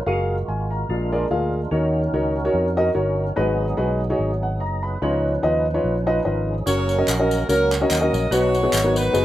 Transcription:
0.06 fingered electric bass F#1, tonewheel organ G#3 F4 F#4 G#4, upright piano F#4 G#4 A#4 F5
0.13 tonewheel organ A#4
0.48 fingered electric bass G#1, upright piano G#5
0.71 upright piano A#5
0.89 fingered electric bass A#1, upright piano A#2, tonewheel organ G#3 D4 F4 A#4
1.12 upright piano F4 G#4 A#4 D5
1.31 fingered electric bass D2, upright piano F4 G#4 A#4 F5
1.71 fingered electric bass D#2, upright piano D#3 D#4 F#4 A#4 C#5, tonewheel organ C#4 D#4 F#4 A#4
2.13 fingered electric bass C#2, upright piano D#4 F#4 A#4 C#5
2.45 upright piano D#4 F#4 A#4 C#5
2.54 fingered electric bass F2
2.77 upright piano D#4 F#4 A#4 D#5
2.94 fingered electric bass G1, upright piano D#4 F#4 A#4 C#5
3.36 fingered electric bass G#1, upright piano G#2 D#4 F#4 G#4 B4, tonewheel organ F#3 B3 D#4 G#4
3.77 fingered electric bass B1, upright piano D#4 F#4 G#4 B4
4.10 upright piano D#4 F#4 G#4 C#5
4.19 fingered electric bass G#1
4.43 upright piano F#5
4.60 fingered electric bass F#1, tonewheel organ D#5, upright piano A#5
4.83 tonewheel organ B4, upright piano B5
5.02 fingered electric bass C#2, upright piano C#3 D#4 F4 B4 C#5, tonewheel organ F3 C#4 D#4 B4
5.43 fingered electric bass D#2, upright piano D#4 F4 B4 D#5
5.74 upright piano D#4 F4 B4 C#5
5.84 fingered electric bass A#1
6.06 upright piano D#4 F4 B4 D#5
6.25 fingered electric bass G#1, upright piano D#4 F4 B4 D#5, tonewheel organ A#4
6.49 tonewheel organ G#4
6.66 fingered electric bass F#1, tonewheel organ F#3 A#3 C#4 A#4, upright piano C#4 F#4 A#4 C#5, saxophone section F#4 A#4 C#5, tambourine
6.89 tambourine
6.98 upright piano C#4 F#4 A#4 D#5
7.08 fingered electric bass A#1, saxophone section C#4 F#4 A#4, clap, tambourine
7.19 upright piano C#4 F#4 A#4 D#5
7.31 tambourine
7.48 fingered electric bass C#2, upright piano C#4 F#4 A#4 C#5, saxophone section C#4 F#4 A#4, tambourine
7.71 saxophone section C#5, clap, tambourine
7.81 upright piano C#4 F#4 A#4 D#5
7.91 fingered electric bass D#2, saxophone section F#4 A#4 D#5, clap, tambourine
8.01 upright piano C#4 F#4 A#4 D#5
8.13 fingered electric bass A#1, tambourine
8.31 fingered electric bass B1, upright piano B2 B3 D#4 F#4 B4, tonewheel organ F#3 B3 D#4 B4, saxophone section F#4 C#5, tambourine
8.55 tambourine
8.63 upright piano B3 D#4 F#4 G#4
8.73 fingered electric bass G#1, clap, tambourine
8.83 upright piano B3 D#4 F#4 A#4
8.96 saxophone section D#4 F#4 B4, tambourine
9.13 fingered electric bass F#1, upright piano B3 D#4 F#4 G#4, tambourine

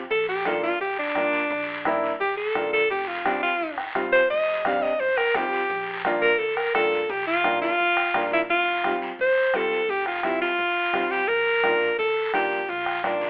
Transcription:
0.10 upright bass A#1, alto saxophone A4, bombo low, high conga, long guiro
0.29 alto saxophone G4
0.45 upright piano A#3 D4 F4, alto saxophone A4, bombo rim, high conga, short guiro
0.63 alto saxophone F4, short guiro
0.81 upright bass D2, alto saxophone G4, high conga, long guiro
0.99 alto saxophone D4
1.15 upright bass A#1, upright piano A#3 D4 F4, bombo low, bombo rim, high conga, short guiro
1.33 short guiro
1.50 upright bass A#1, bombo low, high conga, long guiro
1.85 upright piano A#3 D4 E4, bombo rim, high conga, short guiro
2.04 short guiro
2.20 upright bass D2, alto saxophone G4, high conga, long guiro
2.37 alto saxophone A4
2.55 upright bass A#1, upright piano A#3 D4 F4, bombo low, bombo rim, high conga, low conga, short guiro
2.73 alto saxophone A4, short guiro
2.90 upright bass F1, alto saxophone G4, bombo low, high conga, long guiro
3.08 alto saxophone F4
3.25 upright piano G3 C4 F4, alto saxophone D4, bombo rim, high conga, short guiro
3.43 alto saxophone F4, short guiro
3.60 upright bass G1, high conga, long guiro
3.78 bombo rim
3.95 upright bass F1, upright piano G3 C4 F4, bombo low, bombo rim, high conga, short guiro
4.13 alto saxophone C5, short guiro
4.30 upright bass F1, alto saxophone D#5, bombo low, high conga, long guiro
4.65 upright piano G3 C4 D4, alto saxophone F5, bombo rim, high conga, short guiro
4.82 alto saxophone D#5, short guiro
5.00 upright bass G1, alto saxophone C5, high conga, long guiro
5.18 alto saxophone A#4, bombo rim
5.34 upright bass F1, upright piano G3 C4 F4, alto saxophone G4, bombo low, bombo rim, high conga, low conga, short guiro
5.53 short guiro
5.70 upright bass A#1, bombo low, high conga, long guiro
6.05 upright piano A#3 D4 F4, bombo rim, high conga, short guiro
6.22 alto saxophone A#4, short guiro
6.39 upright bass D2, alto saxophone A4, high conga, long guiro
6.57 alto saxophone A#4, bombo rim
6.74 upright bass A#1, upright piano A#3 D4 F4, alto saxophone A4, bombo low, bombo rim, high conga, short guiro
6.92 short guiro
7.09 upright bass A#1, alto saxophone G4, bombo low, high conga, long guiro
7.27 alto saxophone F4
7.44 upright piano A#3 D4 F4, bombo rim, high conga, short guiro
7.62 alto saxophone F4, low conga, short guiro
7.79 upright bass D2, high conga, long guiro
7.97 bombo rim
8.14 upright bass A#1, upright piano A#3 D4 F4, bombo low, bombo rim, high conga, low conga, short guiro
8.32 alto saxophone E4, short guiro
8.49 upright bass F1, alto saxophone F4, bombo low, high conga, long guiro
8.84 upright piano G3 C4 F4, bombo rim, high conga, short guiro
9.02 short guiro
9.19 upright bass G1, alto saxophone C5, bombo low, high conga, long guiro
9.54 upright bass F1, upright piano G3 C4 F4, alto saxophone A4, bombo low, bombo rim, high conga, short guiro
9.71 short guiro
9.89 upright bass F1, alto saxophone G4, bombo low, high conga, long guiro
10.06 alto saxophone F4, bombo rim
10.23 upright piano G3 C4 F4, alto saxophone E4, bombo rim, high conga, short guiro
10.41 alto saxophone F4, short guiro
10.59 upright bass G1, bombo low, high conga, long guiro
10.93 upright bass F1, upright piano G3 C4 F4, bombo rim, high conga, low conga, short guiro
11.11 alto saxophone G4, short guiro
11.28 upright bass A#1, alto saxophone A#4, bombo low, high conga, long guiro
11.64 upright piano A#3 D4 F4, bombo rim, high conga, short guiro
11.81 short guiro
11.98 upright bass D2, alto saxophone A4, bombo low, high conga, long guiro
12.33 upright bass A#1, upright piano A#3 D4 F4, alto saxophone G4, bombo low, bombo rim, high conga, short guiro
12.51 short guiro
12.68 upright bass A#1, alto saxophone F4, bombo low, high conga, long guiro
12.86 bombo rim
13.03 upright piano A#3 D4 F4, alto saxophone D4, bombo rim, high conga, short guiro
13.21 low conga, short guiro

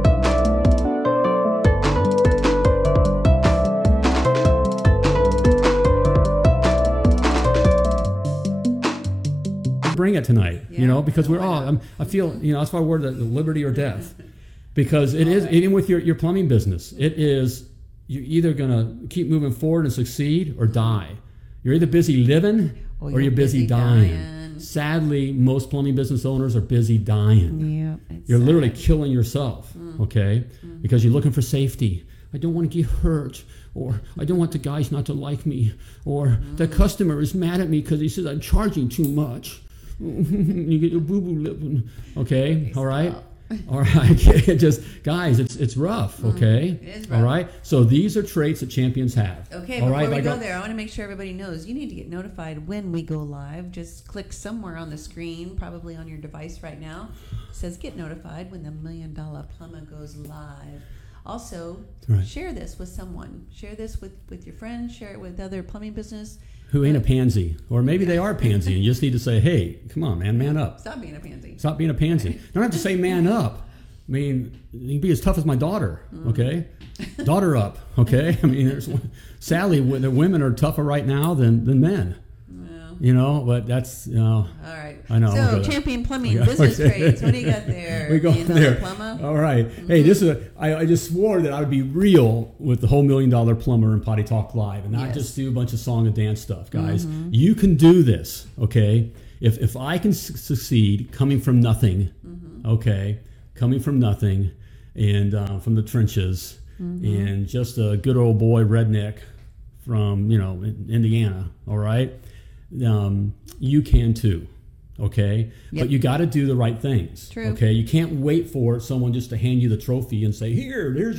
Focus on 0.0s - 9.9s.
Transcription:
Already playing: harp A4 C5 D5
0.04 808-style bass B1, synth pluck B2, ambient pad B3 A4 D5, soft synth lead E5, harp E5, kick, closed hi-hat
0.24 synth pluck F#3, harp D5, snare, clap, closed hi-hat, open hi-hat
0.31 closed hi-hat
0.38 closed hi-hat
0.45 synth pluck A3, closed hi-hat
0.65 808-style bass B1, synth pluck B3, kick, closed hi-hat
0.71 closed hi-hat
0.78 closed hi-hat
0.85 synth pluck D4, soft synth lead F#5
1.05 synth pluck B2, harp C5, soft synth lead D5
1.24 synth pluck F#3, harp D5
1.45 synth pluck A3, soft synth lead E5
1.65 808-style bass G1, synth pluck G2, ambient pad G3 D4 B4, harp A4, soft synth lead B4, kick, closed hi-hat
1.84 synth pluck D3, snare, clap, closed hi-hat
1.95 808-style bass G2, harp B4
2.05 synth pluck G3, closed hi-hat
2.11 closed hi-hat
2.18 closed hi-hat
2.25 808-style bass G1, synth pluck B3, harp A4, kick, closed hi-hat
2.31 closed hi-hat
2.38 closed hi-hat
2.44 synth pluck D4, harp B4, snare, clap, closed hi-hat
2.65 808-style bass G1, synth pluck G2, harp C5, soft synth lead D5, kick, closed hi-hat
2.84 808-style bass G1, synth pluck D3, harp D5, soft synth lead E5, closed hi-hat
2.95 808-style bass G1, kick
3.05 808-style bass G1, synth pluck G3, soft synth lead D5, closed hi-hat
3.25 808-style bass C2, synth pluck C3, ambient pad C4 A4 E5, harp E5, soft synth lead E5, kick, closed hi-hat
3.44 808-style bass C2, synth pluck E3, harp D5, kick, snare, clap, open hi-hat
3.65 synth pluck G3, closed hi-hat
3.85 808-style bass C2, synth pluck A3, kick, closed hi-hat
4.04 synth pluck C4, soft synth lead F#5, snare, clap, closed hi-hat
4.11 snare, clap, closed hi-hat
4.18 closed hi-hat
4.25 synth pluck C3, harp C5, soft synth lead E5, closed hi-hat
4.35 snare
4.45 808-style bass C2, synth pluck E3, harp E5, kick, closed hi-hat
4.65 synth pluck G3, closed hi-hat
4.71 closed hi-hat
4.78 closed hi-hat
4.85 808-style bass G1, synth pluck G2, ambient pad G3 D4 B4, harp A4, soft synth lead B4, kick, closed hi-hat
5.04 synth pluck D3, snare, clap, closed hi-hat
5.15 808-style bass B1, harp B4
5.25 synth pluck G3, closed hi-hat
5.31 closed hi-hat
5.38 closed hi-hat
5.44 808-style bass G1, synth pluck B3, harp A4, kick, closed hi-hat
5.51 closed hi-hat
5.58 closed hi-hat
5.64 synth pluck D4, harp B4, snare, clap, closed hi-hat
5.84 808-style bass G1, synth pluck G2, harp C5, soft synth lead D5, kick, closed hi-hat
6.04 808-style bass G1, synth pluck D3, harp D5, soft synth lead E5, closed hi-hat
6.15 808-style bass G1, kick
6.25 808-style bass G1, synth pluck G3, soft synth lead D5, closed hi-hat
6.44 808-style bass B1, synth pluck B2, ambient pad B3 A4 D5, soft synth lead E5, harp E5, kick, closed hi-hat
6.64 synth pluck F#3, harp D5, snare, clap, closed hi-hat, open hi-hat
6.71 closed hi-hat
6.78 closed hi-hat
6.85 synth pluck A3, closed hi-hat
7.05 808-style bass B1, synth pluck B3, kick, closed hi-hat
7.11 closed hi-hat
7.18 closed hi-hat
7.24 synth pluck D4, soft synth lead F#5, snare, clap, closed hi-hat
7.31 snare, clap, closed hi-hat
7.38 closed hi-hat
7.45 808-style bass A1, synth pluck B2, harp C5, soft synth lead D5, closed hi-hat
7.55 808-style bass B1, snare
7.64 808-style bass B1, synth pluck F#3, harp D5, kick, closed hi-hat
7.71 closed hi-hat
7.78 closed hi-hat
7.85 synth pluck A3, soft synth lead E5, closed hi-hat
7.91 808-style bass A1, closed hi-hat
7.98 closed hi-hat
8.05 synth pluck G2, closed hi-hat
8.25 synth pluck D3, open hi-hat
8.45 synth pluck G3, closed hi-hat
8.65 synth pluck B3, closed hi-hat
8.84 synth pluck D4, snare, clap, closed hi-hat
9.04 synth pluck G2, closed hi-hat
9.25 synth pluck D3, closed hi-hat
9.45 synth pluck G3, closed hi-hat
9.65 synth pluck C3, closed hi-hat
9.84 synth pluck E3, snare, clap, open hi-hat

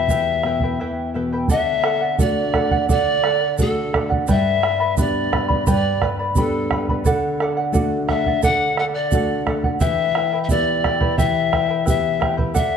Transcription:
Already playing: pan flute E5
0.08 nylon-string guitar E2, charango E4 G4 B4 E5 G5, bombo low, shaker
0.43 nylon-string guitar B2, charango E4 B4 E5 G5, bombo rim
0.60 charango G5, bombo low
0.64 charango E4 B4
0.79 nylon-string guitar E3, charango E4 B4 E5 G5
1.14 nylon-string guitar B2, charango E4 B4 E5 G5
1.33 charango E4 B4 G5
1.48 nylon-string guitar D3, charango A4 D5 F#5, pan flute E5, bombo low, shaker
1.84 charango A4 D5 F#5, bombo rim
2.01 charango D5 F#5
2.18 nylon-string guitar A3 D4 F#4, charango A4 D5 F#5, pan flute D5, bombo low, shaker
2.54 charango A4 D5 F#5, bombo rim, bombo low
2.71 charango D5 F#5, bombo low
2.89 nylon-string guitar D3, charango A4 D5 F#5, pan flute D5, bombo low, shaker
3.24 charango A4 D5 F#5, bombo rim
3.41 charango D5 F#5
3.58 nylon-string guitar A3 D4 F#4, charango A4 D5 F#5, pan flute A4, bombo low, shaker
3.93 charango A4 D5 F#5, bombo rim, bombo low
4.09 charango D5 F#5, bombo low
4.27 nylon-string guitar G2, charango G4 B4 D5 G5 B5, pan flute E5, bombo low, shaker
4.62 charango B4 D5 G5 B5, bombo rim
4.80 charango B4 D5 B5
4.97 nylon-string guitar B3 D4 G4, charango B4 D5 G5 B5, pan flute D5, bombo low, shaker
5.32 charango B4 D5 G5 B5, bombo rim, bombo low
5.48 charango B4 D5 B5, bombo low
5.67 nylon-string guitar G2, charango G4 B4 D5 G5 B5, pan flute D5, bombo low, shaker
6.02 charango B4 D5 G5 B5, bombo rim, bombo low
6.19 charango B4 D5 B5
6.35 nylon-string guitar B3 D4 G4, pan flute A4, charango B4 D5 G5 B5, bombo low, shaker
6.71 charango B4 D5 G5 B5, bombo rim, bombo low
6.89 charango B4 D5 B5, bombo low
7.04 nylon-string guitar D3, charango A4 D5 F#5, bombo low, shaker
7.40 charango A4 D5 F#5, bombo rim
7.57 charango D5 F#5
7.72 nylon-string guitar A3 D4 F#4, charango A4 D5 F#5, bombo low, shaker
8.09 charango A4 D5 F#5, pan flute E5, bombo rim, bombo low
8.26 charango D5 F#5, bombo low
8.43 nylon-string guitar D3, charango A4 D5 F#5, pan flute F#5, bombo low, shaker
8.77 charango A4 D5 F#5, pan flute F#5, bombo rim
8.94 pan flute D5, charango D5 F#5
9.11 nylon-string guitar A3 D4 F#4, charango A4 D5 F#5, bombo low, shaker
9.47 charango A4 D5 F#5, bombo rim, bombo low
9.64 charango D5 F#5, bombo low
9.80 nylon-string guitar E3, charango E4 G4 B4 E5 G5, pan flute E5, bombo low, shaker
10.15 charango E4 B4 E5 G5, bombo rim
10.33 charango E4 B4 G5
10.43 pan flute E5
10.49 nylon-string guitar B3 E4 G4, charango E4 B4 E5 G5, pan flute D5, bombo low, shaker
10.84 charango E4 B4 E5 G5, bombo rim, bombo low
11.01 charango E4 B4 G5, bombo low
11.18 nylon-string guitar E3, charango E4 G4 B4 E5 G5, pan flute E5, bombo low, shaker
11.52 charango E4 B4 E5 G5, bombo rim, bombo low
11.69 charango E4 B4 G5
11.85 nylon-string guitar B3 E4 G4, charango E4 B4 E5 G5, pan flute E5, bombo low, shaker
12.20 charango E4 B4 E5 G5, bombo rim, bombo low
12.37 charango E4 B4 G5, bombo low
12.54 charango A4 D5 F#5, pan flute E5, bombo low, shaker

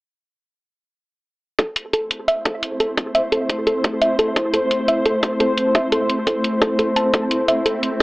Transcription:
1.59 synth drone A3 C4 E4 C5, synth pluck A4, kick, closed hi-hat
1.76 closed hi-hat
1.93 synth pluck A4, closed hi-hat
2.11 closed hi-hat
2.28 synth pluck E5, closed hi-hat
2.45 synth pluck A4, kick, closed hi-hat
2.63 closed hi-hat
2.80 synth pluck A4, closed hi-hat
2.97 kick, closed hi-hat
3.15 synth pluck E5, closed hi-hat
3.32 synth pluck A4, closed hi-hat
3.50 kick, closed hi-hat
3.67 synth pluck A4, closed hi-hat
3.84 kick, closed hi-hat
4.02 synth pluck E5, closed hi-hat
4.19 synth pluck A4, closed hi-hat
4.36 kick, closed hi-hat
4.54 synth pluck A4, closed hi-hat
4.71 closed hi-hat
4.88 synth pluck E5, closed hi-hat
5.06 synth pluck A4, closed hi-hat
5.23 kick, closed hi-hat
5.40 synth pluck A4, closed hi-hat
5.58 closed hi-hat
5.75 synth pluck E5, kick, closed hi-hat
5.92 synth pluck A4, closed hi-hat
6.10 closed hi-hat
6.27 synth pluck A4, kick, closed hi-hat
6.44 closed hi-hat
6.62 synth pluck A4, kick, closed hi-hat
6.79 synth pluck A4, closed hi-hat
6.96 synth pluck A5, closed hi-hat
7.14 synth pluck A4, synth drone E5, kick, closed hi-hat
7.31 closed hi-hat
7.48 synth pluck E5, closed hi-hat
7.66 synth pluck A4, closed hi-hat
7.83 closed hi-hat

